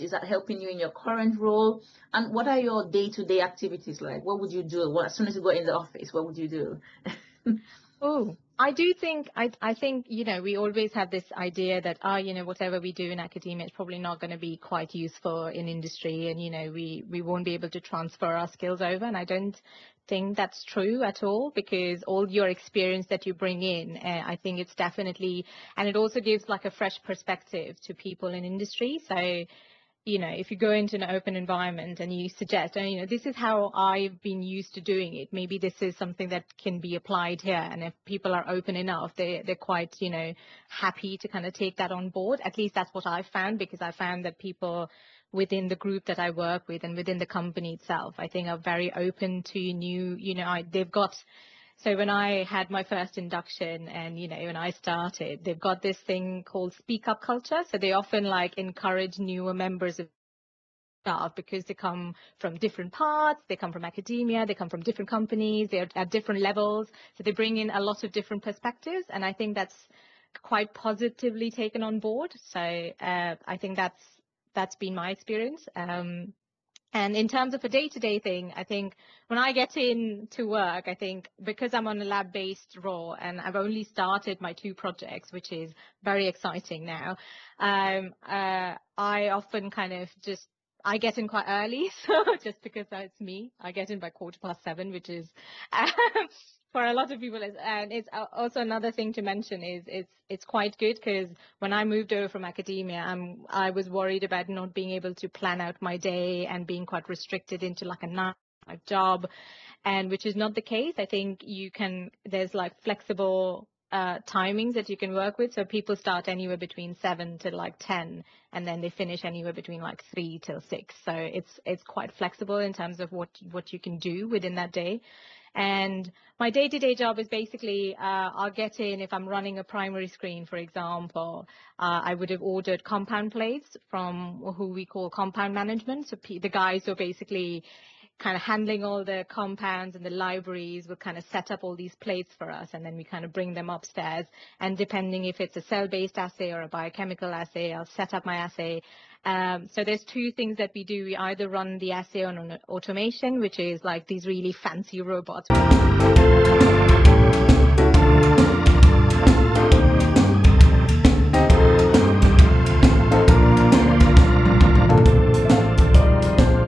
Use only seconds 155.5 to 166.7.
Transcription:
Already playing: C3 E3 A#3 C4 D4 E4 G4 A#4
155.55 E2, ride bell
155.71 G1 E4 G4 A#4, kick, snare, ride bell
156.00 C4 E4 G4 A4, snare, ride bell
156.16 F1 F3 A3 C4 F4 A4 C5, kick, ride bell
156.45 ride bell
156.52 F4 A4 D5
156.60 G1, snare, ride bell
156.88 E4 G4 C#5, kick, ride bell
157.04 A1 A2 G3 A3 B3 C#4 E4 G4, kick, ride bell
157.33 B1, ride bell
157.49 C#2, kick, snare, ride bell
157.78 A3 C#4 E4 F#4, ride bell
157.94 D2 D3 F3 A3 D4 F4 A4, kick, ride bell
158.23 ride bell
158.38 F2 A#4, snare, ride bell
158.66 A#4, kick, snare, ride bell
158.83 G2 D4 F4 A4, kick, ride bell
159.10 F2 F3 A3 D4, ride bell
159.27 A2 A4, kick, snare, ride bell
159.55 A3 C4 D4 D#4 F4 G4 A4, ride bell
159.71 D#2 D#3 G3 C4 D#4 G4 C5, kick, ride bell
160.00 ride bell
160.08 G4
160.16 G2, snare, ride bell
160.34 G#4
160.44 C4 D#4 A4, kick, ride bell
160.61 F2 G3 C4 D#4, kick, ride bell
160.89 D#2, ride bell
161.05 D2, kick, snare, ride bell
161.33 C4 D#4 G4 D#5, snare, ride bell
161.49 F2 C4 D#4 F4 G#4 A4 C5, kick, ride bell
161.55 A4
161.79 A4, ride bell
161.89 F#4
161.94 G2 C4 D#4 G4, snare, ride bell
162.22 G3 A3 D#4, kick, snare, ride bell
162.39 F2 A3 C4 F4, kick, ride bell
162.66 D2, ride bell
162.83 A1, kick, snare, ride bell
163.11 C4 D#4 F4 A4, ride bell
163.27 A#1 A#2 F3 A#3 D4 F4 A#4, kick, ride bell
163.57 ride bell
163.72 D2 C5, snare, ride bell
164.00 D4 F4 A#4, kick, snare, ride bell
164.17 C2, kick, snare
164.45 A#1, high tom
164.61 A1, kick, mid tom
164.75 mid tom
164.89 A#3 D4 F4 A4, floor tom
164.98 floor tom
165.05 A#1 F3 A3 C4 D4 A4, kick, closed hi-hat
165.34 closed hi-hat
165.45 E5
165.50 A1 F5, snare, closed hi-hat
165.78 kick, closed hi-hat
165.95 F1 D#3 G3 G#3 D#4 F4 C5 D5, kick, closed hi-hat
166.22 closed hi-hat
166.38 A#1 G#3 C4 D4 A#4 C5, kick, snare, closed hi-hat

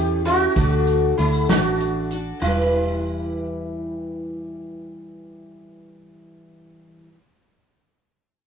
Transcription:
Already playing: E2 A2 E3 A3 C#4 E4 G4 A4
0.25 A3 C#4 E4 F#4 A4, closed hi-hat
0.56 D2 D3 A3 D4 F#4 A4, kick, closed hi-hat
0.87 closed hi-hat
1.18 D2 A3 D4 E4 F#4 A4, closed hi-hat
1.49 A1 D3 A3 D4 F#4 A4, snare, closed hi-hat
1.81 closed hi-hat
2.11 D4 F#4 A4, closed hi-hat
2.40 E1 E3 G3 E4
2.44 E4 G4 B4

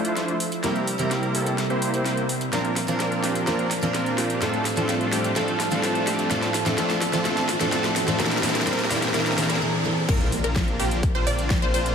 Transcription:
Already playing: F3 A3 D4 E4 F4 A4 C5 E5, riser
0.05 closed hi-hat
0.17 A3 D4 E4 F4 C5, snare, closed hi-hat
0.28 closed hi-hat
0.40 open hi-hat
0.52 closed hi-hat
0.63 C3 G3 A#3 C4 E4 G4 A#4, snare, closed hi-hat
0.76 closed hi-hat
0.87 open hi-hat
0.98 C3 G3 A#3 C4 E4 G4 A#4, closed hi-hat
1.11 snare, closed hi-hat
1.23 closed hi-hat
1.35 A#3 C4 E4 G4 A4, open hi-hat
1.46 closed hi-hat
1.58 snare, closed hi-hat
1.70 A#3 C4 E4 G4 C5, closed hi-hat
1.82 open hi-hat
1.94 closed hi-hat
2.06 A#3 C4 E4 G4 C5, snare, open hi-hat
2.17 closed hi-hat
2.29 open hi-hat
2.41 closed hi-hat
2.52 A#2 F3 A#3 C4 D4 F4 A#4 D5, snare, closed hi-hat
2.65 closed hi-hat
2.76 snare, open hi-hat
2.87 A#2 F3 A#3 C4 D4 F4 A#4, closed hi-hat
3.00 snare, closed hi-hat
3.12 closed hi-hat
3.24 A#3 C4 D4 F4 G4, snare, open hi-hat
3.35 closed hi-hat
3.46 A#2 F3 A#3 C4 D4 F4 A#4, snare, closed hi-hat
3.59 closed hi-hat
3.71 snare, open hi-hat
3.81 A#2 F3 A#3 C4 D4 F4 A#4, closed hi-hat
3.94 snare, closed hi-hat
4.06 closed hi-hat
4.18 A#3 C4 D4 F4 G4, snare, open hi-hat
4.30 closed hi-hat
4.41 A2 F3 G3 A3 C4 D4 F4 A4 F5, snare, closed hi-hat
4.54 closed hi-hat
4.65 snare, open hi-hat
4.76 A2 F3 A3 C4 D4 F4 A4, closed hi-hat
4.89 snare, closed hi-hat
5.01 closed hi-hat
5.12 A3 C4 D4 F4 G4, snare, open hi-hat
5.24 closed hi-hat
5.35 A2 F3 A3 C4 D4 F4 A4, snare, closed hi-hat
5.48 closed hi-hat
5.60 snare, open hi-hat
5.70 A2 F3 A3 C4 D4 F4 A4, closed hi-hat
5.83 snare, open hi-hat
5.95 closed hi-hat
6.07 A3 C4 D4 F4 G4, snare, open hi-hat
6.19 closed hi-hat
6.30 A2 F3 A3 C4 D4 F4 A4 E5, snare, closed hi-hat
6.43 snare, closed hi-hat
6.54 snare, open hi-hat
6.65 A2 F3 A3 C4 D4 F4 A4, snare, closed hi-hat
6.77 A2 F3 A3 C4 D4 F4 A4, snare, closed hi-hat
6.90 snare, closed hi-hat
7.02 snare, open hi-hat
7.12 A2 F3 A3 C4 D4 F4 A4, snare, closed hi-hat
7.24 A2 F3 A3 C4 D4 F4 A4, snare, closed hi-hat
7.37 snare, closed hi-hat
7.49 snare, open hi-hat
7.59 A2 F3 A3 C4 D4 F4 A4, snare, closed hi-hat
7.72 A2 F3 A3 C4 D4 F4 A4, snare, closed hi-hat
7.84 snare, closed hi-hat
7.96 snare, open hi-hat
8.07 A2 F3 A3 C4 D4 F4 A4, snare, closed hi-hat
8.19 A#2 E3 G3 A#3 C4 D4 E4 A#4, snare, closed hi-hat
8.26 snare
8.31 snare, closed hi-hat
8.37 snare
8.42 A#2 E3 A#3 C4 D4 E4 A#4, snare, open hi-hat
8.49 snare
8.55 snare, closed hi-hat
8.61 snare
8.66 A#2 E3 A#3 C4 D4 E4 A#4, snare, closed hi-hat
8.73 snare
8.79 snare, closed hi-hat
8.85 snare
8.90 A#2 E3 A#3 C4 D4 E4 A#4, snare, open hi-hat
8.96 snare
9.02 snare, closed hi-hat
9.08 snare
9.13 A#2 E3 A#3 C4 D4 E4 A#4, snare, closed hi-hat
9.20 snare
9.26 snare, closed hi-hat
9.32 snare
9.37 A#2 E3 A#3 C4 D4 E4 A#4, snare, open hi-hat
9.44 snare
9.50 snare, closed hi-hat
9.56 snare
9.61 A#2 E3 C4 D4 A#4
9.84 A#2 E3 C4 D4 A#4
10.09 A#1 D3 A#3 C4 D4 F4 A#4, kick, closed hi-hat, crash, impact
10.21 closed hi-hat
10.32 open hi-hat
10.44 A#1 A#3 C4 D4 F4 A#4, closed hi-hat
10.56 kick, snare, closed hi-hat
10.68 closed hi-hat
10.79 A#1 A#3 C4 D4 F4 G4, open hi-hat
10.91 closed hi-hat
11.03 kick, closed hi-hat
11.15 A#1 A#3 C4 D4 F4 C5, closed hi-hat
11.27 A#1 A#3 C4 D4 F4 D5, open hi-hat
11.39 closed hi-hat
11.50 kick, snare, closed hi-hat
11.62 A#1 A#3 C4 D4 F4 C5, closed hi-hat
11.74 A#1 A#3 C4 D4 F4 C5, open hi-hat
11.86 closed hi-hat

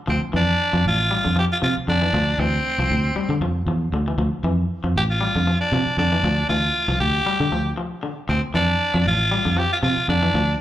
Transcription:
0.07 D2 F3 C4
0.33 F2 E3 D4
0.73 F2 F3
0.86 A1 F4
1.11 G3
1.24 F2 D3
1.36 F3 G4
1.52 F4
1.62 C3 F3 F4
1.77 muted fingered electric bass stroke
1.88 F2 D3 D4
2.02 E3
2.13 D2 F3
2.38 D2 E3 C4
2.78 C2 F3
2.91 D2
3.16 G3, muted fingered electric bass stroke
3.29 D3
3.40 F2 F3
3.66 E2 F3
3.93 D2 D3
4.08 E3
4.18 D2 F3
4.43 F2 E3
4.84 F2 F3
4.96 A1 G4
5.11 F4
5.21 G3
5.35 F2 D3
5.47 F3
5.61 D4
5.72 C3 F3
5.86 muted fingered electric bass stroke
5.97 F2 D3 D4
6.12 E3
6.23 D2 F3
6.49 D2 E3 F4
6.88 C2 F3
7.00 D2 G4
7.26 G3, muted fingered electric bass stroke
7.40 D3
7.51 D2 F3
7.78 F3
8.03 D3
8.29 D2 C4, muted clean electric guitar stroke
8.54 F2 E3 D4
8.94 F2 F3
9.06 A1 F4
9.31 G3
9.45 F2 D3
9.57 F3 G4
9.73 F4
9.83 C3 F3 F4
9.97 muted fingered electric bass stroke
10.08 F2 D3 D4
10.23 E3
10.34 D2 F3

